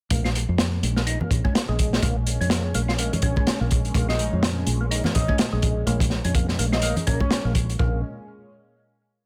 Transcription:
0.10 fingered electric bass A#1, analog synth pad A#2 G#3 C#4, tonewheel organ A#3, kick, closed hi-hat, high conga
0.25 tonewheel organ F4, snare
0.35 closed hi-hat
0.49 fingered electric bass F2
0.58 snare, closed hi-hat
0.83 fingered electric bass A#1, closed hi-hat, high conga
0.96 tonewheel organ A#3, snare
1.07 tonewheel organ D#4, closed hi-hat
1.21 tonewheel organ A#3, low conga
1.31 fingered electric bass A#1, kick, closed hi-hat
1.45 tonewheel organ C#4, kick, high conga
1.55 tonewheel organ A#3, snare, closed hi-hat
1.69 fingered electric bass A#1, tonewheel organ G#3
1.79 kick, closed hi-hat
1.93 snare
2.02 fingered electric bass A#1, tonewheel organ A#3, kick, closed hi-hat, high conga
2.27 closed hi-hat
2.41 fingered electric bass F2, tonewheel organ C#4, closed hi-hat
2.50 tonewheel organ A#3, snare, closed hi-hat
2.74 fingered electric bass A#1, tonewheel organ A#3, closed hi-hat, high conga
2.89 tonewheel organ F4, snare
2.98 tonewheel organ A#3, closed hi-hat
3.13 closed hi-hat, low conga
3.22 fingered electric bass A#1, tonewheel organ C#4, kick, closed hi-hat
3.36 tonewheel organ C#4, kick, high conga
3.47 snare, closed hi-hat
3.61 fingered electric bass A#1, tonewheel organ A#3
3.71 kick, closed hi-hat
3.85 closed hi-hat
3.94 fingered electric bass A#1, tonewheel organ A#3, kick, closed hi-hat, high conga
4.09 tonewheel organ F4, digital synth lead D#5, snare
4.19 closed hi-hat
4.33 fingered electric bass F2
4.43 snare, closed hi-hat
4.67 fingered electric bass A#1, closed hi-hat, high conga
4.81 tonewheel organ A#3
4.91 tonewheel organ D#4, closed hi-hat
5.04 tonewheel organ A#3, snare, low conga
5.15 fingered electric bass A#1, digital synth lead D#5, kick, closed hi-hat
5.28 tonewheel organ C#4, kick, high conga
5.38 tonewheel organ A#3, snare, closed hi-hat
5.53 fingered electric bass A#1, tonewheel organ G#3
5.62 kick, closed hi-hat
5.87 fingered electric bass A#1, tonewheel organ A#3, closed hi-hat, high conga
6.00 kick, closed hi-hat
6.10 snare
6.24 fingered electric bass F2, tonewheel organ C#4, closed hi-hat
6.35 tonewheel organ A#3, kick, closed hi-hat
6.49 snare
6.59 fingered electric bass A#1, tonewheel organ A#3, closed hi-hat, high conga
6.72 tonewheel organ F4, digital synth lead D#5, snare
6.82 tonewheel organ A#3, digital synth lead D#5, closed hi-hat
6.96 closed hi-hat, low conga
7.07 fingered electric bass A#1, tonewheel organ C#4, digital synth lead A#4, kick, closed hi-hat
7.20 tonewheel organ C#4, digital synth lead C#5, kick, high conga
7.31 digital synth lead C#5, snare, closed hi-hat
7.45 fingered electric bass A#1, tonewheel organ A#3
7.55 kick, closed hi-hat
7.70 closed hi-hat
7.79 fingered electric bass A#1, tonewheel organ A#3, kick

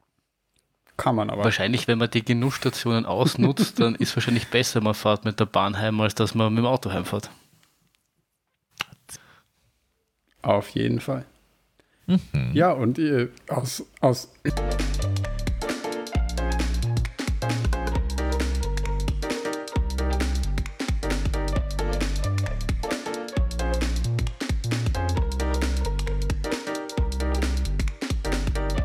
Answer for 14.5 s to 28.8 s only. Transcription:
Already playing: sub bass G1
14.57 grand piano A#3 D4 F4 A4, closed hi-hat
14.71 violin section D5, closed hi-hat
14.80 snare
14.94 closed hi-hat
15.02 sub bass G2, violin section D5, closed hi-hat
15.16 finger snap, closed hi-hat
15.24 sub bass D1, violin section D5, finger snap
15.39 closed hi-hat
15.47 sub bass D1, finger snap, kick, closed hi-hat
15.62 grand piano A#3 D4 F4 A4, closed hi-hat
15.70 violin section D5, snare
15.84 grand piano A#3 D4 F4 A4, closed hi-hat
15.92 closed hi-hat
16.07 closed hi-hat
16.15 sub bass A#1, violin section F5, kick
16.29 closed hi-hat
16.37 grand piano C#4 F4 G#4 C5, closed hi-hat
16.52 violin section G#5, closed hi-hat
16.60 snare
16.74 closed hi-hat
16.82 sub bass A#2, closed hi-hat
16.97 kick, closed hi-hat
17.05 finger snap
17.19 snare, closed hi-hat
17.28 finger snap, kick, closed hi-hat
17.42 sub bass A#2, grand piano C#4 F4 G#4 C5, closed hi-hat
17.50 snare
17.65 sub bass A#1, kick, cross-stick, closed hi-hat
17.73 grand piano C#4 F4 G#4 C5, cross-stick, closed hi-hat
17.87 cross-stick, closed hi-hat
17.95 sub bass C2, violin section A#4, kick
18.10 closed hi-hat
18.18 grand piano D#4 G4 A#4 D5, closed hi-hat
18.32 violin section A#4, closed hi-hat
18.40 snare
18.55 closed hi-hat
18.63 sub bass G1, violin section A#4, closed hi-hat
18.77 finger snap, closed hi-hat
18.85 sub bass G1, violin section A#4, finger snap
19.00 closed hi-hat
19.08 sub bass G1, finger snap, kick, closed hi-hat
19.22 grand piano D#4 G4 A#4 D5, closed hi-hat
19.31 violin section A#4, snare
19.45 grand piano D#4 G4 A#4 D5, closed hi-hat
19.53 closed hi-hat
19.68 closed hi-hat
19.76 sub bass C2, violin section A#4, kick
19.90 closed hi-hat
19.98 grand piano D#4 G4 A#4 D5, closed hi-hat
20.13 violin section G4, closed hi-hat
20.21 snare
20.35 closed hi-hat
20.43 sub bass G1, closed hi-hat
20.58 finger snap, kick, closed hi-hat
20.66 finger snap
20.80 snare, closed hi-hat
20.88 finger snap, kick, closed hi-hat
21.03 sub bass G1, grand piano D#4 G4 A#4 D5, closed hi-hat
21.11 snare
21.25 sub bass G1, kick, closed hi-hat
21.34 sub bass G1, grand piano D#4 G4 A#4 D5, closed hi-hat
21.48 closed hi-hat
21.56 sub bass G1, violin section D5, kick
21.71 closed hi-hat
21.79 grand piano A#3 D4 F4 A4, closed hi-hat
21.93 violin section D5, closed hi-hat
22.01 snare
22.16 closed hi-hat
22.24 sub bass G2, violin section D5, closed hi-hat
22.38 finger snap, closed hi-hat
22.46 sub bass D1, violin section D5, finger snap
22.61 closed hi-hat
22.69 sub bass D1, finger snap, kick, closed hi-hat
22.83 grand piano A#3 D4 F4 A4, closed hi-hat
22.91 violin section D5, snare
23.06 grand piano A#3 D4 F4 A4, closed hi-hat
23.14 closed hi-hat
23.28 closed hi-hat
23.37 sub bass A#1, violin section C#5, kick
23.51 closed hi-hat
23.59 grand piano C#4 F4 G#4 C5, closed hi-hat
23.74 violin section C5, closed hi-hat
23.82 snare
23.96 closed hi-hat
24.04 sub bass A#2, closed hi-hat
24.19 finger snap, kick, closed hi-hat
24.27 finger snap
24.41 snare, closed hi-hat
24.49 finger snap, kick, closed hi-hat
24.64 sub bass A#2, closed hi-hat
24.72 snare
24.86 sub bass F1, kick, closed hi-hat
24.95 sub bass F2, grand piano C#4 F4 G#4 C5, closed hi-hat
25.09 closed hi-hat
25.17 sub bass C2, violin section A#4, kick
25.32 closed hi-hat
25.40 grand piano D#4 G4 A#4 D5, closed hi-hat
25.54 violin section A#4, closed hi-hat
25.62 snare
25.77 closed hi-hat
25.85 sub bass G1, violin section A#4, closed hi-hat
25.99 finger snap, closed hi-hat
26.07 sub bass G1, violin section A#4, finger snap
26.22 closed hi-hat
26.30 sub bass G1, finger snap, kick, closed hi-hat
26.44 grand piano D#4 G4 A#4 D5, closed hi-hat
26.52 violin section A#4, snare
26.67 grand piano D#4 G4 A#4 D5, closed hi-hat
26.75 closed hi-hat
26.89 closed hi-hat
26.97 sub bass C2, violin section A#4, kick
27.12 closed hi-hat
27.20 grand piano D#4 G4 A#4 D5, closed hi-hat
27.34 violin section G4, closed hi-hat
27.43 snare
27.57 closed hi-hat
27.65 sub bass G1, closed hi-hat
27.79 finger snap, kick, closed hi-hat
27.88 finger snap
28.02 snare, closed hi-hat
28.10 finger snap, kick, closed hi-hat
28.24 sub bass G1, grand piano D#4 G4 A#4 D5, closed hi-hat
28.33 snare
28.47 sub bass G1, kick, closed hi-hat
28.55 sub bass G1, grand piano D#4 G4 A#4 D5, closed hi-hat
28.70 closed hi-hat
28.78 sub bass G1, violin section D5, kick

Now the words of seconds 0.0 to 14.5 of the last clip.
Kann man aber. Wahrscheinlich, wenn man die Genussstationen ausnutzt, dann ist wahrscheinlich besser, man fährt mit der Bahn heim, als dass man mit dem Auto heimfährt. Auf jeden Fall. Mhm. Ja, und äh, aus, aus,